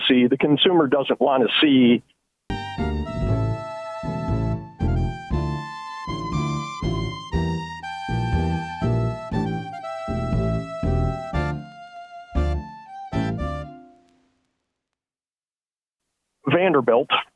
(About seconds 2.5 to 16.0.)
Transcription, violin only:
2.50 3.29 A#5 loud
3.28 5.06 A5 medium
5.31 7.29 C6 loud
7.34 7.80 A#5 medium
7.84 9.29 A5 loud
9.32 10.29 G5 loud
10.33 10.80 E5 medium
10.84 11.36 G5 medium
11.34 12.38 F5 medium
12.36 12.87 A5 medium
12.88 13.12 G5 medium
13.15 13.38 F5 medium
13.39 13.63 F5 medium

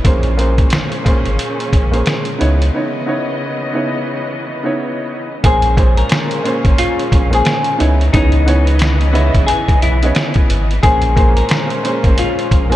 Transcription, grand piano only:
0.04 0.36 A#2 medium
0.04 0.36 A#3 medium
0.04 0.36 C#4 medium
0.04 0.37 G#4 medium
0.04 0.37 C5 loud
0.37 1.01 A#2 loud
0.37 1.01 A#3 medium
0.37 1.01 C#4 medium
0.37 1.02 G#4 medium
0.37 1.02 C5 loud
1.04 1.84 A#2 medium
1.04 1.85 A#3 medium
1.04 1.85 C#4 medium
1.04 1.85 G#4 medium
1.04 1.86 C5 loud
1.91 2.40 A#2 medium
1.91 2.40 A#3 medium
1.91 2.40 C#4 medium
1.91 2.41 G#4 medium
1.91 2.41 C5 medium
2.39 2.62 C#3 medium
2.39 2.63 B3 medium
2.39 2.63 D#4 medium
2.39 2.63 E4 medium
2.39 2.64 C#5 loud
2.74 3.05 C#3 medium
2.74 3.05 B3 medium
2.74 3.06 D#4 medium
2.74 3.06 E4 medium
2.74 3.07 C#5 medium
3.06 3.70 C#3 medium
3.06 3.70 B3 medium
3.06 3.71 D#4 medium
3.06 3.71 E4 medium
3.06 3.71 C#5 loud
3.73 4.54 C#3 medium
3.73 4.54 B3 medium
3.73 4.54 D#4 medium
3.73 4.55 E4 medium
3.73 4.55 C#5 loud
4.63 5.24 C#3 medium
4.63 5.24 B3 medium
4.63 5.25 D#4 medium
4.63 5.25 E4 medium
4.63 5.25 C#5 loud
5.43 5.75 A#2 medium
5.43 5.76 A#3 medium
5.43 5.76 C#4 medium
5.43 5.76 G#4 medium
5.43 5.77 C5 loud
5.77 6.40 A#2 loud
5.77 6.40 A#3 medium
5.77 6.41 C#4 medium
5.77 6.41 G#4 medium
5.77 6.41 C5 loud
6.44 7.24 A#2 loud
6.44 7.24 A#3 medium
6.44 7.24 C#4 medium
6.44 7.25 G#4 medium
6.44 7.25 C5 loud
7.31 7.79 A#2 medium
7.31 7.79 A#3 medium
7.31 7.80 C#4 medium
7.31 7.80 G#4 medium
7.31 7.80 C5 medium
7.78 8.02 C#3 loud
7.78 8.02 B3 medium
7.78 8.02 D#4 medium
7.78 8.03 E4 medium
7.78 8.03 C#5 loud
8.13 8.44 C#3 medium
8.13 8.46 E3 medium
8.13 8.45 B3 medium
8.13 8.45 D#4 medium
8.13 8.46 C#5 loud
8.45 9.09 C#3 medium
8.45 9.10 E3 medium
8.45 9.10 B3 medium
8.45 9.10 D#4 medium
8.45 9.11 C#5 loud
9.12 9.93 C#3 medium
9.12 9.93 B3 medium
9.12 9.94 E4 medium
9.12 9.94 C#5 loud
9.12 9.94 D#5 medium
10.03 10.63 C#3 loud
10.03 10.64 B3 medium
10.03 10.64 E4 medium
10.03 10.65 C#5 loud
10.03 10.64 D#5 medium
10.83 11.14 A#2 medium
10.83 11.15 A#3 medium
10.83 11.15 C#4 medium
10.83 11.16 G#4 medium
10.83 11.16 C5 loud
11.16 11.79 A#2 loud
11.16 11.80 A#3 medium
11.16 11.80 C#4 medium
11.16 11.80 G#4 medium
11.16 11.81 C5 loud
11.83 12.63 A#2 medium
11.83 12.63 A#3 medium
11.83 12.64 C#4 medium
11.83 12.64 G#4 medium
11.83 12.64 C5 loud
12.70 12.76 A#2 medium
12.70 12.76 A#3 medium
12.70 12.76 C#4 medium
12.70 12.76 G#4 medium
12.70 12.76 C5 loud

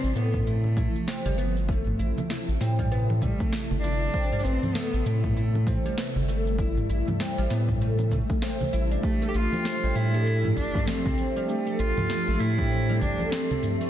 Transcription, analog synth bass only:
0.04 0.12 A1 loud
0.16 0.87 A2 medium
1.26 1.94 G1 medium
1.99 2.13 A1 loud
2.48 2.57 A1 loud
2.61 3.32 A2 loud
3.71 4.08 G1 loud
4.45 4.58 A1 loud
4.93 5.02 A1 loud
5.06 5.77 A2 loud
6.16 6.84 G1 medium
6.89 7.03 A1 loud
7.38 7.47 A1 loud
7.51 8.22 A2 medium
8.73 8.97 A1 medium
9.34 9.48 A1 loud
9.83 9.92 A1 loud
9.95 10.56 A2 loud
10.57 10.70 A1 medium
11.79 11.92 A1 loud
12.28 12.37 A1 loud
12.40 13.01 A2 loud
13.02 13.15 A1 loud

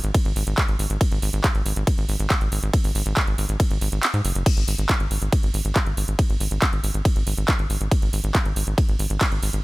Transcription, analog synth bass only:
0.04 0.11 G#1 medium
0.25 0.33 G#1 medium
0.36 0.44 G#1 loud
0.47 0.55 G#1 medium
0.68 0.76 G#1 medium
0.79 0.87 G#1 loud
0.90 0.98 G#1 medium
1.12 1.19 G#1 medium
1.22 1.30 G#1 loud
1.33 1.41 G#1 medium
1.55 1.63 G#1 medium
1.66 1.73 G#1 loud
1.76 1.84 G#1 medium
1.98 2.06 G#1 medium
2.09 2.17 G#1 loud
2.20 2.27 G#1 medium
2.41 2.49 G#1 medium
2.52 2.60 G#1 loud
2.63 2.70 G#1 medium
2.84 2.92 G#1 medium
2.95 3.03 G#1 loud
3.06 3.14 G#1 loud
3.27 3.35 G#1 medium
3.38 3.46 G#1 loud
3.49 3.57 G#1 medium
3.71 3.78 G#1 medium
3.81 3.89 G#1 loud
3.92 4.00 G#1 medium
4.14 4.22 G#2 medium
4.25 4.32 F#1 loud
4.35 4.43 F#1 medium
4.57 4.65 G#1 medium
4.68 4.75 G#1 loud
4.79 4.86 G#1 medium
5.00 5.08 G#1 medium
5.11 5.19 G#1 loud
5.22 5.29 G#1 medium
5.43 5.51 G#1 medium
5.54 5.62 G#1 loud
5.65 5.73 G#1 medium
5.86 5.94 G#1 medium
5.97 6.05 G#1 loud
6.08 6.16 G#1 medium
6.30 6.37 G#1 medium
6.40 6.48 G#1 loud
6.51 6.59 G#1 medium
6.73 6.81 G#1 loud
6.84 6.91 G#1 loud
6.94 7.02 G#1 medium
7.16 7.24 G#1 medium
7.27 7.34 G#1 loud
7.38 7.45 G#1 medium
7.59 7.67 G#1 medium
7.70 7.78 G#1 loud
7.81 7.88 G#1 medium
8.02 8.10 G#1 medium
8.13 8.21 G#1 loud
8.24 8.32 G#1 loud
8.45 8.53 G#1 medium
8.56 8.64 G#1 loud
8.67 8.75 G#1 loud
8.89 8.96 G#1 medium
8.99 9.07 G#1 loud
9.10 9.18 G#1 medium
9.32 9.40 G#1 medium
9.43 9.50 G#1 loud
9.53 9.61 G#1 medium

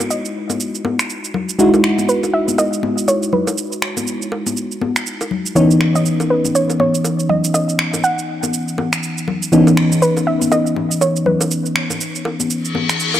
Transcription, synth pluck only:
0.10 1.06 D#5 medium
2.09 2.20 B4 medium
2.34 2.45 E5 loud
2.58 3.09 D#5 loud
3.08 3.33 C#5 medium
3.33 4.03 B4 medium
5.56 5.97 C#5 medium
5.95 6.31 D#5 medium
6.30 6.56 B4 medium
6.55 6.78 C#5 medium
6.80 7.31 C#5 loud
7.29 7.53 D#5 loud
7.54 8.05 D#5 loud
8.04 8.50 F#5 loud
10.02 10.25 B4 medium
10.27 10.50 E5 loud
10.52 11.03 D#5 loud
11.01 11.24 C#5 medium
11.26 11.96 B4 medium

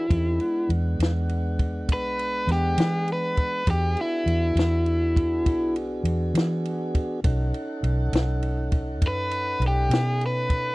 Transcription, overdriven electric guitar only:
0.00 0.68 E4 loud
1.93 2.49 B4 loud
2.52 3.08 G4 medium
3.13 3.68 B4 medium
3.70 3.98 G4 medium
4.01 5.73 E4 medium
9.08 9.62 B4 medium
9.68 10.22 G4 medium
10.26 10.74 B4 loud

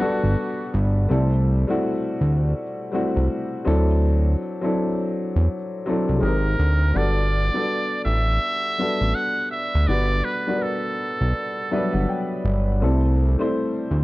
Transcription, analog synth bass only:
0.24 0.36 G1 medium
0.74 1.07 G1 loud
1.11 1.65 C2 loud
2.21 2.54 D2 medium
3.16 3.29 C2 medium
3.67 4.36 D2 loud
5.36 5.48 E2 medium
6.09 6.21 C2 medium
6.22 6.56 G#1 loud
6.59 6.93 D2 loud
6.95 7.50 G1 loud
8.05 8.39 A1 medium
9.01 9.14 A1 medium
9.75 9.87 D2 medium
9.89 10.22 G1 loud
11.21 11.34 B1 medium
11.94 12.07 G1 medium
12.45 12.83 G1 loud
12.82 13.36 C2 loud
13.91 14.03 D2 medium

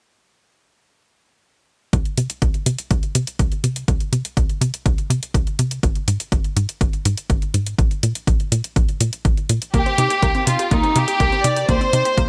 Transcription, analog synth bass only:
1.93 2.03 C2 medium
2.18 2.28 C3 medium
2.42 2.52 C2 medium
2.66 2.77 C3 medium
2.91 3.01 C2 medium
3.15 3.25 C3 medium
3.39 3.50 C2 loud
3.64 3.84 C3 medium
3.88 3.98 C2 medium
4.12 4.23 C3 medium
4.37 4.47 C2 medium
4.61 4.72 C3 medium
4.86 4.96 C2 medium
5.10 5.20 C3 medium
5.34 5.45 C2 medium
5.59 5.80 C3 medium
5.83 5.94 G#1 medium
6.08 6.18 G#2 medium
6.32 6.42 G#1 medium
6.57 6.67 G#2 medium
6.81 6.91 G#1 medium
7.05 7.16 G#2 loud
7.30 7.40 G#1 medium
7.54 7.75 G#2 medium
7.79 7.89 A#1 medium
8.03 8.13 A#2 medium
8.27 8.38 A#1 medium
8.52 8.62 A#2 medium
8.76 8.86 A#1 medium
9.01 9.11 A#2 medium
9.25 9.35 A#1 loud
9.49 9.60 A#2 medium
9.74 9.84 C2 medium
9.98 10.08 C3 medium
10.22 10.33 C2 medium
10.47 10.57 C3 medium
10.71 10.81 C2 medium
10.96 11.06 C3 loud
11.20 11.30 C2 loud
11.44 11.65 C3 medium
11.69 11.79 C2 medium
11.93 12.03 C3 medium
12.18 12.28 C2 medium

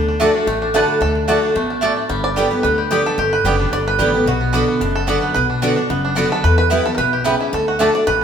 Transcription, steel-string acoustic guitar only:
0.00 0.19 D3 medium
0.20 0.46 D3 loud
0.20 0.47 A3 loud
0.20 0.47 D4 loud
0.20 0.47 F#4 loud
0.47 0.99 A2 loud
0.74 0.99 D3 loud
0.74 1.00 A3 loud
0.74 1.01 D4 loud
0.74 1.01 F#4 loud
1.01 1.27 D3 medium
1.28 1.54 D3 loud
1.28 1.55 A3 loud
1.28 1.55 D4 loud
1.28 1.55 F#4 loud
1.56 1.81 B2 medium
1.83 2.09 A2 medium
2.09 2.61 G2 medium
2.37 2.51 D3 medium
2.37 2.51 G3 loud
2.37 2.52 B3 loud
2.37 2.50 G4 loud
2.51 2.64 B3 medium
2.51 2.63 G4 medium
2.64 2.89 D3 loud
2.91 3.17 D3 loud
2.91 3.17 G3 loud
2.91 3.18 B3 medium
2.91 3.18 G4 loud
3.18 3.70 G2 medium
3.45 3.71 D3 loud
3.45 3.71 G3 medium
3.45 3.72 B3 loud
3.45 3.72 G4 loud
3.73 3.98 D3 loud
3.99 4.14 D3 loud
3.99 4.14 G3 loud
3.99 4.14 B3 loud
3.99 4.13 G4 loud
4.14 4.27 B3 medium
4.14 4.26 G4 medium
4.27 4.79 B2 medium
4.54 4.80 D3 loud
4.54 4.80 B3 medium
4.54 4.81 D4 loud
4.54 4.81 F#4 medium
4.81 5.33 F#2 loud
5.08 5.34 D3 loud
5.08 5.34 B3 loud
5.08 5.35 D4 loud
5.08 5.35 F#4 loud
5.36 5.87 B2 medium
5.62 5.77 D3 loud
5.62 5.77 B3 loud
5.62 5.77 D4 loud
5.62 5.76 F#4 loud
5.77 5.90 D4 medium
5.77 5.89 F#4 medium
5.90 6.42 F#2 loud
6.17 6.43 D3 medium
6.17 6.43 B3 loud
6.17 6.43 D4 loud
6.17 6.44 F#4 loud
6.45 6.96 E2 medium
6.71 6.85 E3 loud
6.71 6.86 G3 loud
6.71 6.86 B3 loud
6.71 6.84 E4 loud
6.85 6.99 B3 medium
6.85 6.98 E4 medium
6.98 7.24 B2 loud
7.25 7.51 C#3 loud
7.53 7.78 D3 loud
7.79 7.94 D3 medium
7.79 7.94 A3 loud
7.79 7.94 D4 loud
7.79 7.93 F#4 loud
7.94 8.07 D4 medium
7.94 8.06 F#4 medium
8.07 8.23 A2 loud

